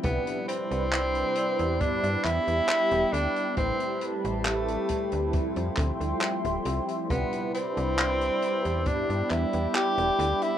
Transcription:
0.03 0.19 C2 medium
0.03 1.72 C3 medium
0.03 1.71 G3 medium
0.03 0.45 B3 medium
0.03 1.72 D4 medium
0.03 3.53 E4 medium
0.03 1.72 E4 medium
0.03 1.73 B4 medium
0.03 3.53 D5 medium
0.03 5.30 B5 medium
0.03 kick loud
0.03 closed hi-hat medium
0.27 closed hi-hat medium
0.48 1.82 C4 loud
0.48 closed hi-hat loud
0.71 1.24 C2 medium
0.71 closed hi-hat medium
0.93 clap loud
0.93 closed hi-hat medium
1.15 closed hi-hat soft
1.36 closed hi-hat loud
1.59 1.81 E2 medium
1.59 closed hi-hat medium
1.79 1.99 G2 soft
1.79 3.48 G3 medium
1.79 3.48 B3 medium
1.79 3.49 D4 medium
1.79 2.26 D4 loud
1.79 3.49 E4 medium
1.79 3.49 G4 medium
1.79 3.56 G5 medium
1.79 kick loud
1.79 closed hi-hat medium
2.04 2.17 G2 medium
2.04 closed hi-hat medium
2.24 2.39 E2 medium
2.24 3.14 E4 loud
2.24 clap medium
2.24 closed hi-hat loud
2.48 2.61 E2 medium
2.48 closed hi-hat medium
2.69 clap loud
2.69 closed hi-hat medium
2.91 3.05 E1 loud
2.91 closed hi-hat medium
3.13 3.28 D2 medium
3.13 3.56 D4 loud
3.13 closed hi-hat medium
3.36 closed hi-hat medium
3.56 3.72 A1 loud
3.56 5.24 G3 medium
3.56 5.25 A3 medium
3.56 4.15 C4 loud
3.56 5.25 C4 medium
3.56 5.26 E4 medium
3.56 5.32 G4 medium
3.56 5.25 B4 medium
3.56 5.32 A5 medium
3.56 kick loud
3.56 closed hi-hat medium
3.80 closed hi-hat medium
4.01 closed hi-hat medium
4.24 4.77 A1 medium
4.24 closed hi-hat medium
4.44 5.29 A3 medium
4.44 clap loud
4.44 closed hi-hat medium
4.68 closed hi-hat medium
4.88 kick medium
4.88 closed hi-hat medium
5.12 5.40 D2 medium
5.12 closed hi-hat medium
5.32 7.01 F3 medium
5.32 7.08 F3 medium
5.32 7.01 G3 medium
5.32 7.02 A3 medium
5.32 7.02 C4 medium
5.32 7.02 E4 medium
5.32 7.08 E5 medium
5.32 7.08 G5 medium
5.32 7.08 C6 medium
5.32 kick loud
5.32 closed hi-hat medium
5.56 5.70 F2 medium
5.56 closed hi-hat soft
5.77 5.92 D2 medium
5.77 kick loud
5.77 clap medium
5.77 closed hi-hat loud
6.00 6.14 D2 medium
6.00 closed hi-hat soft
6.21 clap loud
6.21 closed hi-hat medium
6.45 6.58 D1 loud
6.45 closed hi-hat soft
6.65 6.80 C2 loud
6.65 closed hi-hat medium
6.89 closed hi-hat medium
7.09 7.25 C2 loud
7.09 8.78 C3 medium
7.09 8.77 G3 medium
7.09 7.51 B3 medium
7.09 8.78 D4 medium
7.09 8.85 E4 medium
7.09 8.78 E4 medium
7.09 8.79 B4 medium
7.09 10.58 D5 medium
7.09 8.85 B5 medium
7.09 kick loud
7.09 closed hi-hat medium
7.33 closed hi-hat medium
7.55 8.89 C4 loud
7.55 closed hi-hat medium
7.77 8.30 C2 medium
7.77 closed hi-hat soft
7.98 clap loud
7.98 closed hi-hat medium
8.21 closed hi-hat medium
8.42 closed hi-hat medium
8.65 8.86 E2 medium
8.65 closed hi-hat soft
8.85 9.05 G2 soft
8.85 10.54 G3 medium
8.85 10.54 B3 medium
8.85 10.55 D4 medium
8.85 9.33 D4 loud
8.85 10.58 E4 medium
8.85 10.55 E4 medium
8.85 10.55 G4 medium
8.85 10.58 G5 medium
8.85 10.58 B5 medium
8.85 kick loud
8.85 closed hi-hat medium
9.10 9.23 G2 medium
9.10 closed hi-hat soft
9.30 9.45 E2 medium
9.30 9.75 E4 medium
9.30 clap medium
9.30 closed hi-hat medium
9.53 9.67 E2 medium
9.53 closed hi-hat medium
9.75 10.44 G4 loud
9.75 clap loud
9.75 closed hi-hat medium
9.98 10.11 E1 loud
9.98 closed hi-hat soft
10.19 10.33 D2 loud
10.19 closed hi-hat medium
10.42 10.58 E4 loud
10.42 closed hi-hat medium

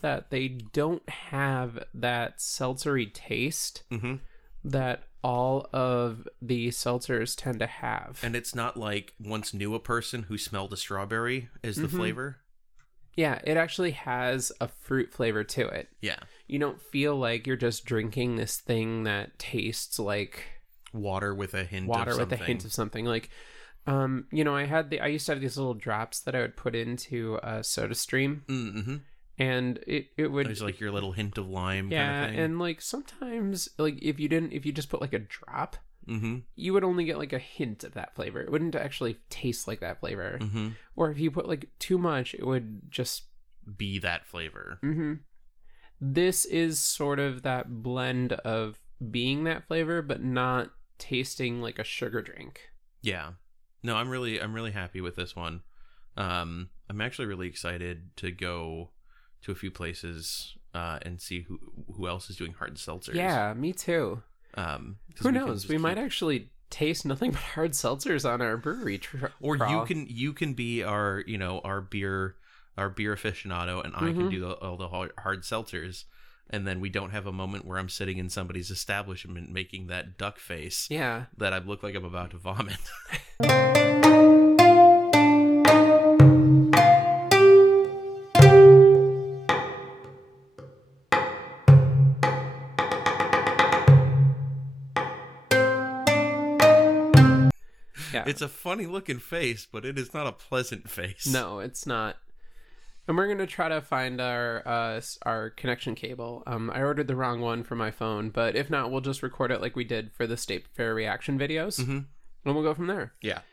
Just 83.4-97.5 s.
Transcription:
83.43 83.49 D4 medium
83.47 83.75 C4 medium
83.47 darbuka ka soft
83.75 84.03 D4 medium
84.03 84.54 D#4 medium
84.03 darbuka tek medium
84.59 85.13 F4 medium
85.13 85.67 D4 medium
85.65 86.76 D#4 medium
85.65 darbuka tek medium
86.20 darbuka dum medium
86.73 87.31 F4 medium
86.73 darbuka tek medium
87.31 88.34 G4 loud
87.85 darbuka ka soft
88.35 88.40 F4 medium
88.39 89.46 G4 medium
88.39 darbuka dum medium
88.95 darbuka ka soft
89.49 darbuka tek medium
90.04 darbuka ka soft
90.58 darbuka ka soft
91.12 darbuka tek medium
91.68 darbuka dum medium
92.23 darbuka tek medium
92.79 darbuka tek medium
92.92 darbuka ka medium
93.06 darbuka tek medium
93.20 darbuka ka medium
93.33 darbuka tek medium
93.47 darbuka ka medium
93.59 darbuka tek medium
93.72 darbuka ka medium
93.88 darbuka dum medium
94.96 darbuka tek medium
95.51 96.07 C4 medium
95.51 darbuka ka soft
96.07 96.62 D4 medium
96.60 97.17 D#4 medium
96.60 darbuka tek medium
97.14 97.51 C4 medium
97.14 darbuka dum medium

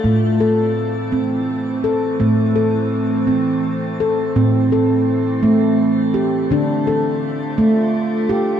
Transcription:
0.00 2.17 A3 medium
0.04 2.16 A2 medium
0.04 4.31 E3 medium
0.04 0.40 A3 medium
0.04 2.18 C4 medium
0.40 1.12 A4 medium
1.12 1.84 C4 medium
1.84 2.20 A4 medium
2.20 4.31 A2 medium
2.20 2.56 A3 medium
2.20 4.33 A3 medium
2.20 4.33 C4 medium
2.56 3.27 A4 medium
3.27 3.99 C4 medium
4.00 4.36 A4 medium
4.34 6.47 A2 medium
4.34 6.48 E3 medium
4.34 8.59 A3 medium
4.34 6.48 C4 medium
4.34 4.72 C4 medium
4.72 5.43 A4 medium
5.43 6.15 A3 medium
6.14 6.50 G4 medium
6.51 8.59 D3 medium
6.51 6.87 D4 medium
6.51 8.59 F4 medium
6.87 7.59 A4 medium
7.58 8.30 A3 medium
8.29 8.59 G4 medium

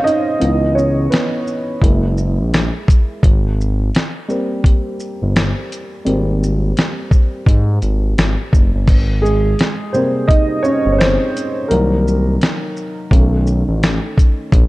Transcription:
0.00 0.36 C#3 soft
0.00 0.37 G#3 soft
0.00 0.43 C4 medium
0.00 0.42 C#4 medium
0.00 0.06 D#4 medium
0.00 0.42 F4 medium
0.00 0.43 C5 medium
0.00 0.42 C#5 medium
0.00 0.04 D#5 medium
0.00 0.77 D#5 loud
0.00 0.43 F5 medium
0.06 0.40 D#4 medium
0.06 closed hi-hat soft
0.06 shaker soft
0.40 1.08 C#2 medium
0.40 0.89 E3 medium
0.40 0.90 B3 soft
0.40 0.90 D#4 medium
0.40 closed hi-hat medium
0.75 1.09 C#4 medium
0.75 1.12 C#5 medium
0.75 shaker soft
1.10 1.78 B3 medium
1.10 1.77 B4 medium
1.10 snare loud
1.10 closed hi-hat medium
1.47 shaker soft
1.81 2.41 F#1 loud
1.81 2.31 G#3 medium
1.81 2.31 A#3 soft
1.81 2.32 E4 medium
1.81 kick medium
1.81 closed hi-hat medium
2.18 shaker soft
2.39 2.71 A#1 medium
2.54 snare medium
2.54 closed hi-hat medium
2.88 kick loud
2.88 closed hi-hat soft
2.88 shaker soft
3.23 3.90 G#1 medium
3.23 kick loud
3.23 closed hi-hat medium
3.61 shaker soft
3.95 snare loud
3.95 closed hi-hat medium
4.28 5.31 G3 medium
4.28 5.31 A#3 soft
4.28 5.31 C4 medium
4.28 shaker soft
4.64 kick medium
4.64 closed hi-hat medium
5.00 shaker soft
5.22 5.53 G1 medium
5.36 snare loud
5.36 closed hi-hat medium
5.72 closed hi-hat soft
5.72 shaker soft
6.05 6.72 G#1 medium
6.05 8.84 G3 medium
6.05 8.84 A#3 soft
6.05 8.84 C4 medium
6.05 closed hi-hat medium
6.43 shaker soft
6.77 snare medium
6.77 closed hi-hat medium
7.11 kick medium
7.11 shaker soft
7.46 7.79 G#2 loud
7.46 kick medium
7.46 closed hi-hat medium
7.82 8.14 G#1 medium
7.82 closed hi-hat soft
7.82 shaker soft
8.18 8.36 G#1 medium
8.18 snare loud
8.18 closed hi-hat medium
8.53 8.72 F#1 medium
8.53 kick loud
8.53 shaker medium
8.74 8.87 G1 medium
8.87 9.55 G#1 medium
8.87 kick loud
8.87 closed hi-hat medium
8.87 crash medium
9.22 9.90 G#3 medium
9.22 9.95 G#4 medium
9.22 shaker soft
9.59 snare medium
9.59 closed hi-hat medium
9.93 10.43 C3 medium
9.93 10.43 G3 soft
9.93 10.43 A#3 medium
9.93 10.27 C4 medium
9.93 10.29 C5 medium
9.93 shaker soft
10.28 10.62 D#4 medium
10.28 10.65 D#5 loud
10.28 kick medium
10.28 closed hi-hat medium
10.63 10.71 C#4 medium
10.63 10.69 C#5 loud
10.63 shaker soft
10.86 11.18 G1 medium
10.92 10.99 C#5 medium
10.98 11.66 C4 medium
10.98 11.65 C5 loud
10.98 snare loud
10.98 closed hi-hat medium
11.37 closed hi-hat medium
11.37 shaker soft
11.68 12.37 C2 loud
11.68 12.19 D#3 medium
11.68 12.19 F#3 soft
11.68 13.08 A#3 medium
11.68 13.06 A#4 medium
11.68 closed hi-hat medium
12.08 shaker soft
12.41 snare loud
12.41 closed hi-hat medium
12.77 shaker soft
13.11 13.64 B1 loud
13.11 14.13 D#3 soft
13.11 14.13 A3 soft
13.11 14.14 C#4 medium
13.11 kick medium
13.11 closed hi-hat medium
13.47 shaker soft
13.69 14.00 A1 medium
13.83 snare loud
13.83 closed hi-hat medium
14.18 kick medium
14.18 closed hi-hat medium
14.18 shaker soft
14.52 14.69 A#1 medium
14.52 kick loud
14.52 closed hi-hat medium

